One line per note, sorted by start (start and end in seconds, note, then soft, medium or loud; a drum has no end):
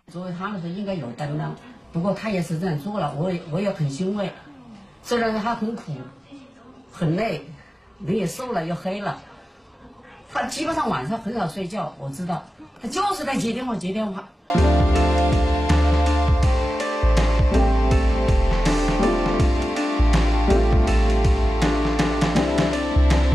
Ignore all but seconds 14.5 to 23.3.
14.50 14.62 C4 medium
14.50 15.69 D4 medium
14.50 16.40 D4 medium
14.50 19.35 C5 medium
14.50 14.94 D5 medium
14.50 16.40 F5 medium
14.55 15.66 D2 medium
14.55 16.40 F3 medium
14.55 16.41 A3 medium
14.55 16.93 G4 medium
14.55 ride medium
14.60 16.42 C4 medium
14.60 16.44 D4 loud
14.80 kick medium
14.95 17.14 A4 medium
14.95 ride medium
15.18 ride soft
15.32 kick medium
15.32 ride medium
15.69 16.41 D2 medium
15.69 16.06 D4 medium
15.69 snare loud
15.69 ride medium
15.92 snare soft
16.06 18.65 D4 medium
16.06 ride medium
16.28 kick medium
16.43 22.32 A3 medium
16.43 22.32 G4 medium
16.43 kick loud
16.43 ride medium
16.80 18.65 D5 medium
16.80 ride medium
17.03 17.52 A1 medium
17.17 snare loud
17.17 ride medium
17.39 kick medium
17.51 18.97 G3 medium
17.51 18.99 A3 medium
17.51 20.54 C4 medium
17.51 ride medium
17.55 18.26 A1 loud
17.55 19.00 C4 medium
17.55 19.01 G4 medium
17.91 20.11 A4 medium
17.91 kick loud
17.91 ride medium
18.28 19.37 E1 medium
18.28 kick loud
18.28 ride medium
18.51 snare soft
18.65 19.76 D4 medium
18.65 snare loud
18.65 open hi-hat medium
18.88 snare medium
18.99 20.45 G3 medium
18.99 20.47 A3 medium
18.99 20.87 D5 medium
18.99 ride medium
19.05 20.48 C4 medium
19.05 20.49 F4 medium
19.26 snare soft
19.40 22.33 F4 medium
19.40 kick loud
19.40 ride medium
19.62 ride soft
19.76 21.61 D4 medium
19.76 ride medium
19.99 20.48 A1 medium
20.13 snare loud
20.13 ride medium
20.48 20.84 A1 medium
20.48 22.32 G3 medium
20.48 22.34 A3 medium
20.48 22.86 G4 medium
20.48 ride medium
20.53 22.34 C4 medium
20.53 22.37 F4 medium
20.73 kick medium
20.87 22.38 A1 medium
20.87 23.07 A4 medium
20.87 ride medium
21.10 ride soft
21.25 kick medium
21.25 ride medium
21.61 21.98 D4 medium
21.61 snare loud
21.61 ride medium
21.85 snare soft
21.98 23.34 D4 medium
21.98 snare loud
21.98 ride medium
22.21 snare loud
22.21 ride medium
22.35 22.91 C2 medium
22.35 22.70 G3 medium
22.35 22.71 C4 medium
22.35 23.34 C4 medium
22.35 23.34 D4 medium
22.35 22.71 D4 medium
22.35 23.34 E4 medium
22.35 22.72 E4 medium
22.35 snare loud
22.35 ride medium
22.58 snare loud
22.58 ride medium
22.73 23.34 D5 medium
22.73 ride medium
22.96 23.34 C2 loud
23.10 snare loud
23.10 ride medium